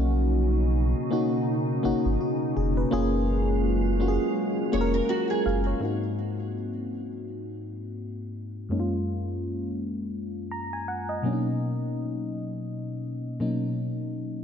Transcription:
Already playing: sub bass B1, ambient pad B2 C#3 C#4 D#4, fm electric piano A#3 C#4 D#4 F#4
1.11 fm electric piano A#3 C#4 D#4 F#4
1.83 sub bass G#1, fm electric piano A#3 C#4 D#4 F#4
2.05 sub bass G#1
2.21 fm electric piano F#4
2.56 sub bass F1, fm electric piano G#4
2.77 fm electric piano B4
2.91 sub bass F#1, ambient pad F#3 G#3 F4, fm electric piano A#3 C#4 F4 G#4
4.00 fm electric piano A#3 C#4 F4 F#4
4.08 fm electric piano G#4
4.72 sub bass F1, fm electric piano A#3 C#4 F4 G#4, nylon-string guitar C#5
4.81 fm electric piano A#4
4.94 nylon-string guitar A#4
5.09 nylon-string guitar F#4
5.30 nylon-string guitar G#4, fm electric piano G#5
5.46 sub bass F#1, fm electric piano F5
5.67 fm electric piano C#5
5.80 fm electric piano G#2 A#3 C4 D#4
5.84 fm electric piano F#4
8.69 fm electric piano F#2 G#3 A#3 C#4
8.73 fm electric piano D#4
8.80 fm electric piano F4
10.51 fm electric piano A#5
10.73 fm electric piano G#5
10.88 fm electric piano F#5
11.09 fm electric piano D#5
11.22 fm electric piano B2 F#3 A#3 C#4
11.27 fm electric piano D4
11.33 fm electric piano D#4
13.40 fm electric piano B2 F#3 A#3 C#4 D#4

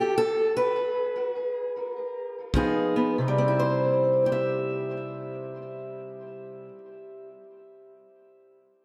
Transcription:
0.00 steel-string acoustic guitar G4
0.18 steel-string acoustic guitar A4
0.57 steel-string acoustic guitar B4
2.54 steel-string acoustic guitar C#3 F3 B3 D#4 G#4, kick
2.96 steel-string acoustic guitar B3
3.18 steel-string acoustic guitar C3
3.28 steel-string acoustic guitar G3
3.38 steel-string acoustic guitar C4
3.48 steel-string acoustic guitar E4
3.60 steel-string acoustic guitar C5
4.26 steel-string acoustic guitar G4
4.32 steel-string acoustic guitar E5

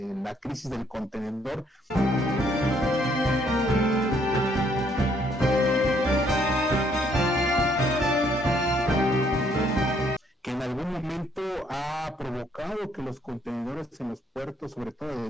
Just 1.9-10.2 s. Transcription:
1.95 double bass section C2, timpani C3, viola section D#3 G3, trombone section D#3 C4, cello section G3, oboe D#4, french horn section G4, clarinet G4, flute G5, violin section G5 C6, trumpet G5, concert bass drum, snare
2.17 double bass section C2, viola section G3, snare
2.28 snare
2.38 double bass section C2, viola section G3, cello section D4, oboe A#4, french horn section D5, clarinet D5, flute F5, violin section D6, concert bass drum, snare
2.61 double bass section C2, viola section G3
2.70 cello section C4, oboe A4, french horn section C5, clarinet C5, violin section C6
2.81 double bass section C2, viola section G3, cello section C4, oboe G4, french horn section C5, clarinet C5, violin section C6, concert bass drum, snare
2.93 snare
3.03 double bass section C2, viola section G3, snare
3.25 double bass section C2, viola section G3, flute D#5, concert bass drum, snare
3.46 double bass section C2, viola section G3, cello section A#3, oboe G4, french horn section A#4, clarinet A#4, violin section A#5, snare
3.58 snare
3.66 double bass section C2, viola section G3 D4, trombone section G3, cello section A3, oboe F4, french horn section A4, clarinet A4, flute G5, violin section A5 B5, concert bass drum, snare
3.90 double bass section C2, viola section G3, snare
4.01 snare
4.09 double bass section C2, viola section G3, cello section G3, oboe D4, french horn section G4, clarinet G4, violin section G5, flute A5, concert bass drum, snare
4.32 double bass section C2, viola section G3, snare
4.45 snare
4.54 double bass section C2, viola section G3, trombone section B3, flute G5, concert bass drum, snare
4.76 double bass section C2, viola section G3, snare
4.88 snare
4.98 double bass section C2, viola section G3, flute F5, concert bass drum, snare
5.19 double bass section C2, viola section G3
5.31 snare
5.39 double bass section C2, timpani C3, viola section G3 D#4, trombone section G3 D#4, cello section C4, oboe G4, french horn section C5, clarinet C5, flute D#5, trumpet G5, violin section G5 C6, concert bass drum, snare, crash
5.63 double bass section C2, viola section G3, snare
5.74 snare
5.83 double bass section C2, viola section G3, flute G5, concert bass drum, snare
6.04 double bass section C2, viola section G3, cello section D4, oboe A#4, french horn section D5, clarinet D5, violin section D6
6.26 double bass section C2, trombone section G3 D#4, viola section G3, cello section D#4, oboe C5, french horn section D#5, clarinet D#5, trumpet G5, flute A5, violin section D#6, concert bass drum, snare
6.40 snare
6.48 double bass section C2, viola section G3, snare
6.70 double bass section C2, viola section G3, flute G5, concert bass drum, snare
6.91 double bass section C2, viola section G3, cello section D#4, oboe C5, french horn section D#5, clarinet D#5, violin section D#6, snare
7.04 snare
7.13 double bass section C2, viola section F3 D4, trombone section F3 D4, cello section F4, oboe D5, french horn section F5, clarinet F5, violin section A5 D6 F6, trumpet A5, concert bass drum, snare
7.35 double bass section C2, viola section F3, snare
7.47 snare
7.57 double bass section C2, viola section F3, concert bass drum, snare
7.77 double bass section C2, viola section F3, cello section D#4, oboe C5, french horn section D#5, clarinet D#5, violin section D#6, snare
7.90 snare
7.98 double bass section C2, trombone section F3 D4, viola section F3, cello section D4, oboe A4, french horn section D5, clarinet D5, flute F5, trumpet A5, violin section D6, concert bass drum, snare
8.23 double bass section C2, viola section F3, snare
8.34 snare
8.43 double bass section C2, viola section F3, cello section F4, oboe D5, french horn section F5, clarinet F5, flute A5, violin section F6, concert bass drum, snare
8.66 double bass section C2, viola section F3
8.79 snare
8.87 double bass section C2, trombone section C3 D#4, timpani C3, viola section D#3 D#4, cello section G3, oboe D#4, clarinet G4, french horn section G4, violin section G5 C6, flute G5, trumpet G5, concert bass drum, snare
9.10 double bass section C2, viola section D#3, snare
9.22 snare
9.32 double bass section C2, viola section D#3, flute D#5, concert bass drum, snare
9.53 double bass section C2, viola section D#3, cello section A3, oboe F4, french horn section A4, clarinet A4, violin section A5
9.75 double bass section C2, trombone section C3 D#4, viola section D#3, cello section G3, oboe D#4, french horn section G4, clarinet G4, trumpet G5, violin section G5, concert bass drum, snare
9.88 snare
9.98 double bass section C2, viola section D#3, snare

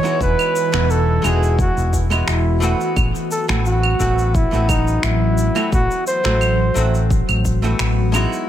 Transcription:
Already playing: ambient pad E3 F#4 B4 D#5 G#5, flugelhorn C#5
0.03 hollow-body jazz guitar G#3 B3 D#4 E4 F#4, shaker
0.21 fretless electric bass E1, flugelhorn B4, kick, shaker
0.39 claves, shaker
0.56 shaker
0.72 fretless electric bass E1, hollow-body jazz guitar E3 B3 D#4 E4 F#4, finger snap, shaker
0.90 flugelhorn A4, shaker
1.22 fretless electric bass E1, hollow-body jazz guitar G#3 B3 D#4 E4 F#4, flugelhorn G#4, claves, shaker
1.43 shaker
1.59 flugelhorn F#4, kick, shaker
1.77 fretless electric bass E1, shaker
1.93 kick, shaker
2.10 hollow-body jazz guitar G#3 B3 E4 F#4 D#5, claves, shaker
2.28 fretless electric bass E1, flugelhorn E4, finger snap, shaker
2.60 hollow-body jazz guitar E3 A3 B3 C4 F#4, shaker
2.81 shaker
2.96 fretless electric bass A1, ambient pad F#3, kick, claves, shaker
3.15 shaker
3.31 flugelhorn A4, shaker
3.48 fretless electric bass A1, hollow-body jazz guitar E3 A3 B3 C4 F#4, finger snap, shaker
3.66 flugelhorn F#4, shaker
3.83 claves
3.99 fretless electric bass A1, hollow-body jazz guitar E3 A3 B3 C4 F#4, kick, shaker
4.18 shaker
4.35 flugelhorn E4, kick, shaker
4.51 fretless electric bass A1, hollow-body jazz guitar E3 A3 B3 C4 F#4, shaker
4.69 flugelhorn D#4, kick, claves, shaker
4.87 shaker
5.03 fretless electric bass A1, flugelhorn E4, finger snap, shaker
5.38 shaker
5.55 hollow-body jazz guitar E3 A3 B3 C4 F#4, claves, shaker
5.72 fretless electric bass A1, flugelhorn F#4, kick, shaker
5.91 shaker
6.07 flugelhorn C5, shaker
6.24 fretless electric bass A1, hollow-body jazz guitar E3 F#3 A3 C4 F#4, finger snap, shaker
6.41 claves, shaker
6.74 fretless electric bass A1, hollow-body jazz guitar E3 F#3 A3 C4 F#4, shaker
6.95 shaker
7.11 kick, shaker
7.29 fretless electric bass A1, claves, shaker
7.45 kick, shaker
7.62 hollow-body jazz guitar E3 A3 B3 C4 F#4, shaker
7.79 fretless electric bass A1, finger snap, shaker
8.12 hollow-body jazz guitar G#3 B3 D#4 E4 F#4, claves, shaker
8.33 shaker

